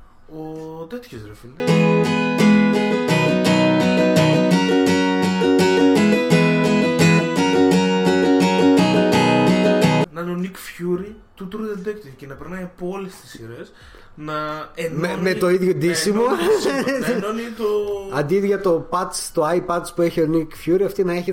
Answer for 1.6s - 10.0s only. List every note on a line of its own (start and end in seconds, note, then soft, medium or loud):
1.67 2.03 E3 medium
1.67 2.02 G#3 medium
1.67 2.04 B3 medium
1.67 2.04 G#4 medium
1.67 2.04 B4 medium
2.03 2.38 G#3 medium
2.03 2.38 B3 medium
2.03 2.39 G#4 medium
2.03 2.40 B4 medium
2.38 2.74 E3 loud
2.38 2.72 G#3 loud
2.38 2.73 B3 medium
2.38 2.74 G#4 medium
2.38 2.75 B4 medium
2.73 2.92 G#3 medium
2.73 2.92 B3 medium
2.73 2.91 G#4 medium
2.73 2.89 B4 medium
2.91 3.08 B3 soft
2.91 3.10 G#4 soft
2.91 3.09 B4 soft
3.08 3.27 B2 medium
3.08 3.27 D#3 medium
3.08 3.27 F#3 medium
3.08 3.27 B3 medium
3.08 3.27 D#4 medium
3.08 3.25 B4 loud
3.26 3.44 B3 medium
3.26 3.45 D#4 soft
3.26 3.45 B4 medium
3.31 3.44 F#3 soft
3.44 3.81 B2 medium
3.44 3.80 D#3 medium
3.44 3.79 F#3 medium
3.44 3.80 B3 medium
3.44 3.81 D#4 loud
3.44 3.81 B4 loud
3.80 3.98 F#3 medium
3.80 3.99 B3 medium
3.80 3.97 D#4 medium
3.80 3.96 B4 medium
3.97 4.15 F#3 soft
3.97 4.16 B3 soft
3.97 4.16 D#4 medium
3.97 4.16 B4 medium
4.16 4.34 B2 medium
4.16 4.34 D#3 loud
4.16 4.34 F#3 loud
4.16 4.34 B3 loud
4.16 4.33 D#4 loud
4.16 4.32 B4 loud
4.33 4.49 F#3 soft
4.33 4.51 B3 soft
4.33 4.51 D#4 medium
4.33 4.51 B4 medium
4.51 4.69 F#3 medium
4.51 4.69 C#4 medium
4.51 4.70 F#4 medium
4.51 4.67 A#4 medium
4.68 4.86 C#4 soft
4.68 4.87 F#4 medium
4.68 4.87 A#4 medium
4.86 5.21 F#3 medium
4.86 5.22 C#4 loud
4.86 5.23 F#4 medium
4.86 5.23 A#4 medium
5.22 5.40 F#3 medium
5.22 5.41 C#4 medium
5.22 5.41 F#4 medium
5.22 5.40 A#4 medium
5.41 5.58 C#4 soft
5.41 5.59 F#4 soft
5.41 5.58 A#4 medium
5.59 5.76 F#3 loud
5.59 5.76 C#4 loud
5.59 5.77 F#4 loud
5.59 5.76 A#4 medium
5.77 5.96 C#4 soft
5.77 5.95 F#4 medium
5.77 5.94 A#4 medium
5.95 6.12 E3 medium
5.95 6.12 G#3 medium
5.95 6.13 B3 medium
5.95 6.13 E4 medium
5.95 6.11 B4 loud
6.12 6.30 B3 soft
6.12 6.30 E4 medium
6.12 6.29 B4 medium
6.30 6.65 E3 loud
6.30 6.62 G#3 medium
6.30 6.64 B3 loud
6.30 6.64 E4 loud
6.30 6.66 B4 medium
6.64 6.82 G#3 medium
6.64 6.82 B3 medium
6.64 6.82 E4 medium
6.64 6.81 B4 medium
6.82 6.99 B3 soft
6.82 7.00 E4 medium
6.82 7.00 B4 medium
6.99 7.17 E3 loud
6.99 7.18 G#3 loud
6.99 7.18 B3 loud
6.99 7.18 E4 loud
6.99 7.17 B4 loud
7.18 7.36 B3 soft
7.18 7.36 E4 medium
7.18 7.36 B4 medium
7.36 7.53 F#3 medium
7.36 7.54 C#4 medium
7.36 7.54 F#4 medium
7.36 7.52 A#4 medium
7.53 7.70 C#4 soft
7.53 7.72 F#4 medium
7.53 7.71 A#4 medium
7.71 8.05 F#3 medium
7.71 8.05 C#4 medium
7.71 8.06 F#4 medium
7.71 8.07 A#4 loud
8.05 8.23 F#3 medium
8.05 8.24 C#4 medium
8.05 8.23 F#4 medium
8.05 8.21 A#4 medium
8.22 8.40 C#4 soft
8.22 8.41 F#4 soft
8.22 8.41 A#4 medium
8.40 8.58 F#3 medium
8.40 8.59 C#4 loud
8.40 8.59 F#4 loud
8.40 8.57 A#4 loud
8.58 8.78 C#4 soft
8.58 8.77 F#4 medium
8.58 8.76 A#4 medium
8.77 8.95 B2 medium
8.77 8.95 D#3 medium
8.77 8.95 F#3 medium
8.77 8.95 B3 medium
8.77 8.93 D#4 medium
8.77 8.92 G#4 medium
8.94 9.12 F#3 soft
8.94 9.12 B3 medium
8.94 9.12 D#4 medium
8.94 9.12 G#4 medium
9.12 9.48 B2 medium
9.12 9.47 D#3 medium
9.12 9.46 F#3 medium
9.12 9.47 B3 medium
9.12 9.48 D#4 loud
9.12 9.48 G#4 loud
9.47 9.65 F#3 medium
9.47 9.64 B3 medium
9.47 9.63 D#4 medium
9.47 9.62 G#4 medium
9.63 9.81 F#3 soft
9.63 9.82 B3 soft
9.63 9.82 D#4 medium
9.63 9.82 G#4 medium
9.81 10.00 B2 medium
9.81 10.00 D#3 loud
9.81 10.00 F#3 medium
9.81 10.01 B3 loud
9.81 10.00 D#4 loud
9.81 10.00 G#4 loud
10.01 10.04 G#4 medium